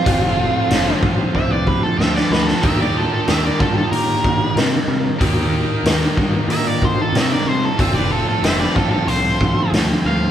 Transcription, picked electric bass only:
\new Staff \with { instrumentName = "Picked electric bass" } { \clef bass \time 4/4 \key f \lydian \tempo 4 = 93 f,,4 f,,8 a,,8 c,4 d,8 d,8 | ees,4 ees,8 g,8 bes,4 c8 c8 | ees,4 ees,8 g,8 bes,4 c8 c8 | f,,4 f,,8 a,,8 c,4 d,8 d,8 | }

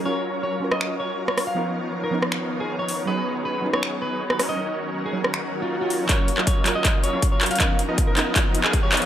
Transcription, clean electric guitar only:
\new Staff \with { instrumentName = "Clean electric guitar" } { \time 4/4 \key fis \major \tempo 4 = 159 cis''8. r16 cis''8 r16 dis''8 r16 cis''8 r16 cis''8 eis''16~ | eis''8 r8. ais'8 r4 gis'8 cis''8 r16 | b'8. r16 b'8 r16 cis''8 r16 b'8 r16 b'8 dis''16~ | dis''8 r8. gis'8 r4 eis'8 eis'8 r16 |
cis''8. r16 cis''8 r16 dis''8 r16 cis''8 r16 cis''8 eis''16~ | eis''8 r8. ais'8 r4 gis'8 cis''8 r16 | }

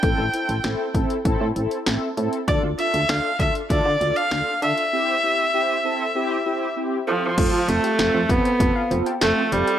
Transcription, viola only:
\new Staff \with { instrumentName = "Viola" } { \time 4/4 \key f \lydian \tempo 4 = 98 g''4 r2. | d''8 e''8 f''8 e''8 d''8. f''8. e''8~ | e''2. r8 f8~ | f8 a4 b4 r8 a8 g8 | }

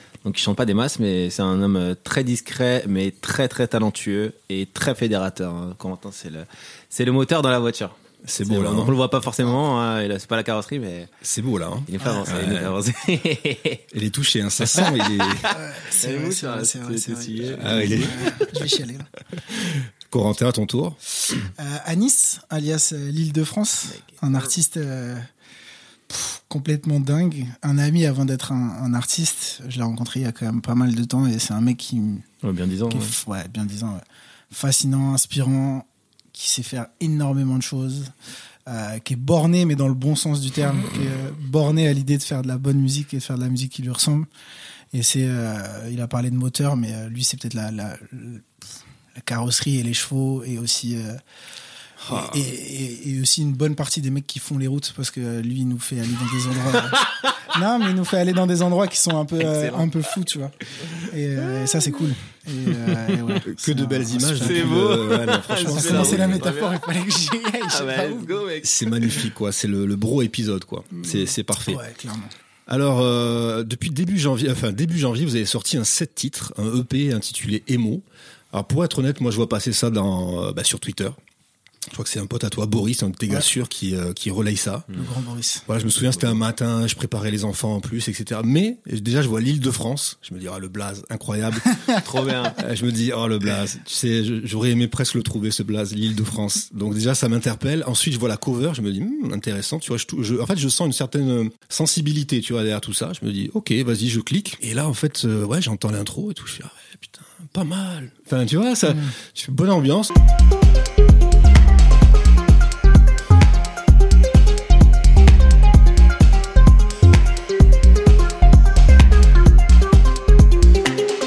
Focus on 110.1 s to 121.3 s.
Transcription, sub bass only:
\new Staff \with { instrumentName = "Sub bass" } { \clef bass \time 4/4 \key f \minor \tempo 4 = 129 f,,16 r16 bes,,16 r4 f,,16 r8 f,,16 c,8. f,,8 | f,,16 r16 bes,,16 r4 f,,16 r8. f,16 r4 | f,,16 r16 bes,,16 r4 f,,16 r8 f,,16 c,8. f,,8 | f,,16 r16 bes,,16 r4 f,,16 r8. f,16 r4 |
f,,16 r16 bes,,16 r4 f,,16 r8 f,,16 c,8. f,,8 | f,,16 r16 bes,,16 r4 f,,16 r8 bes,,16 r4 r16 | }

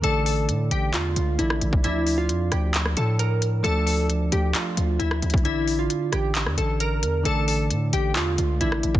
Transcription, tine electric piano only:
\new Staff \with { instrumentName = "Tine electric piano" } { \time 4/4 \key d \minor \tempo 4 = 133 <d a d' a' d''>2. <e a d' a' d''>4 | <f d' d''>1 | <f a d' a' d''>1 | <d d' d''>1 |
<d a d' a' d''>2. <e a d' a' d''>4 | }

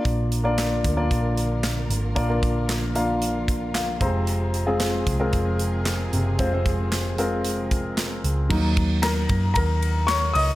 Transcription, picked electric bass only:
\new Staff \with { instrumentName = "Picked electric bass" } { \clef bass \time 4/4 \key f \phrygian \tempo 4 = 114 bes,,4. d,8 bes,,4. aes,,8 | bes,,2.~ bes,,8 f,,8~ | f,,4. c,8 f,,4. ges,,8 | f,,2.~ f,,8 des,8 |
ees,4. ges,8 ees,4. des,8 | }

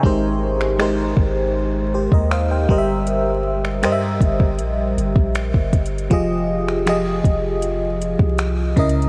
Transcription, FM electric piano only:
\new Staff \with { instrumentName = "FM electric piano" } { \time 4/4 \key f \minor \tempo 4 = 79 << { fes''16 r2 r16 <g' c''>16 <bes' ees''>16 <c'' f''>16 <c'' g''>8 r16 | r1 | r1 | } \\ { <aes ees' g' bes' c''>8 r8 <aes ees' g' bes' c''>4. r4 <g g' bes' c'' ees'' e''>8~ | <g g' bes' c'' ees'' e''>8 r8 <g g' bes' c'' ees'' e''>4. r4. | <f f' g' aes' ees''>8 r8 <f f' g' aes' ees''>4. r4 <des des' fes' bes' ees''>8 | } >> }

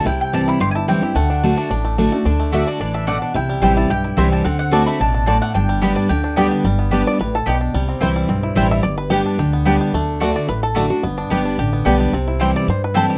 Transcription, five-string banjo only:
\new Staff \with { instrumentName = "Five-string banjo" } { \time 4/4 \key g \major \tempo 4 = 219 << { r1 | r1 | r1 | r1 |
r1 | r1 | r4. d''8 b'8 a'8 g'4~ | g'4. r2 e''8 |
d''8 b'8 g'2~ g'8 r8 | r4. d''8 b'8 a'8 d'4~ | d'4. r2 r8 | r4. d''8 c''8 b'8 a'4 | } \\ { e'4 g'8 e'8 g'8 e'8 c'8 g'8 | a8 d'8 a8 d'8 d'8 a8 d'8 a8 | d'8 a8 d'8 d'8 d'8 d'8 d'8 d'8 | e'8 g8 g'8 e'8 g'8 e'8 c'8 g'8 |
c'4 d'8 a8 d'8 d'8 d'8 a8 | d'8 g8 g'8 d'8 g'8 d'8 b8 g'8 | g8 b8 d'4. r4 d'8 | g8 c'8 e'8 g8 c'8 e'8 g4 |
r4. d'8 g'8 b8 d'8 g'8 | a4 a4. r4 d'8 | b8 d'8 g'8 d'8 g'8 b8 d'8 g'8 | c'8 e'8 g'4. r4 g'8 | } >> }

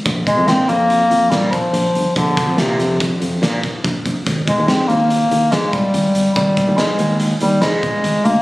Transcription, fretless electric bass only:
\new Staff \with { instrumentName = "Fretless electric bass" } { \clef bass \time 5/4 \key aes \lydian \tempo 4 = 143 bes,,8 r16 f,16 bes,8 f,4 f,8 bes,8 r8 bes,,16 r16 g,,16 r16 | bes,,8 r16 f,16 bes,8 f,4 f,8 bes,8 r8 bes,,16 r16 bes,,16 r16 | aes,,8 r16 ees,16 aes,8 ees,4 ees,8 aes,8 r8 aes,,16 r16 g,,16 r16 | aes,,8 r16 ees,16 aes,8 ees,4 ees,8 aes,8 r8 aes,,16 r16 d,16 r16 | }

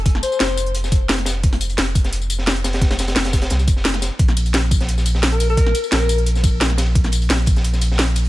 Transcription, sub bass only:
\new Staff \with { instrumentName = "Sub bass" } { \clef bass \time 4/4 \key f \major \tempo 4 = 174 f,,8 r8 f,,2.~ | f,,4 f,,2.~ | f,,4 f,,4 c,8 f,,4 r8 | bes,,1~ |
bes,,8 r8 bes,,2.~ | bes,,4 bes,,2. | }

